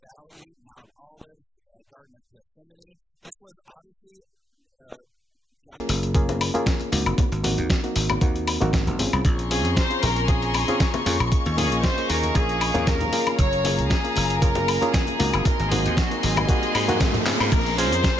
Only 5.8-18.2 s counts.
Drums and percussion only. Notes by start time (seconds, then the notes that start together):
5.89 open hi-hat, muted conga
6.03 closed hi-hat
6.15 kick, closed hi-hat
6.29 closed hi-hat, muted conga
6.41 open hi-hat, high woodblock
6.55 closed hi-hat, high conga
6.66 kick, snare, closed hi-hat
6.80 closed hi-hat, muted conga
6.93 open hi-hat, high conga
7.06 closed hi-hat, high woodblock
7.18 kick, closed hi-hat, muted conga
7.32 closed hi-hat
7.44 open hi-hat, low conga
7.58 closed hi-hat
7.70 kick, snare, closed hi-hat, muted conga
7.84 closed hi-hat
7.96 open hi-hat
8.09 muted conga, high conga, high woodblock
8.21 kick, closed hi-hat
8.36 closed hi-hat
8.47 open hi-hat, high woodblock
8.61 closed hi-hat, muted conga, low conga
8.73 kick, snare, closed hi-hat
8.87 closed hi-hat, low conga
8.99 open hi-hat, muted conga, high conga
9.13 closed hi-hat, high woodblock
9.25 kick, closed hi-hat
9.39 closed hi-hat
9.51 open hi-hat
9.65 closed hi-hat, muted conga
9.76 kick, snare, closed hi-hat
9.91 closed hi-hat
10.03 open hi-hat, muted conga
10.16 closed hi-hat
10.28 kick, closed hi-hat
10.42 closed hi-hat
10.54 open hi-hat, muted conga, high woodblock
10.68 closed hi-hat, high conga
10.80 kick, snare, closed hi-hat
10.94 closed hi-hat, muted conga
11.06 open hi-hat, high conga
11.20 closed hi-hat, high woodblock
11.32 kick, closed hi-hat
11.46 closed hi-hat, muted conga
11.58 open hi-hat, low conga
11.72 closed hi-hat
11.84 kick, snare, closed hi-hat, muted conga
11.98 closed hi-hat
12.10 open hi-hat
12.23 closed hi-hat, high conga
12.35 kick, closed hi-hat, muted conga
12.49 closed hi-hat
12.61 open hi-hat, high woodblock
12.75 closed hi-hat, muted conga, low conga
12.87 kick, snare, closed hi-hat
13.00 closed hi-hat, low conga
13.12 open hi-hat, high conga
13.27 closed hi-hat, muted conga, high woodblock
13.39 kick, closed hi-hat
13.53 closed hi-hat
13.65 open hi-hat, muted conga
13.78 closed hi-hat
13.90 kick, snare, closed hi-hat
14.05 closed hi-hat
14.16 open hi-hat, muted conga
14.30 closed hi-hat
14.42 kick, closed hi-hat
14.55 closed hi-hat, muted conga
14.68 open hi-hat, high woodblock
14.82 closed hi-hat, high conga
14.94 kick, snare, closed hi-hat
15.07 closed hi-hat, muted conga
15.20 open hi-hat, high conga
15.34 closed hi-hat, high woodblock
15.45 kick, closed hi-hat, muted conga
15.60 closed hi-hat
15.72 open hi-hat, low conga
15.86 closed hi-hat
15.97 kick, snare, closed hi-hat, muted conga
16.11 closed hi-hat
16.23 open hi-hat
16.37 closed hi-hat, muted conga, high conga, high woodblock
16.49 kick, closed hi-hat
16.63 closed hi-hat
16.75 open hi-hat, high woodblock
16.88 closed hi-hat, muted conga, low conga
17.00 kick, snare, closed hi-hat
17.14 closed hi-hat, low conga
17.26 clap, open hi-hat, muted conga, high conga
17.40 closed hi-hat, high woodblock
17.52 kick, closed hi-hat, crash, shaker
17.66 closed hi-hat
17.78 open hi-hat, shaker
17.92 closed hi-hat, shaker
18.04 kick, snare, closed hi-hat, shaker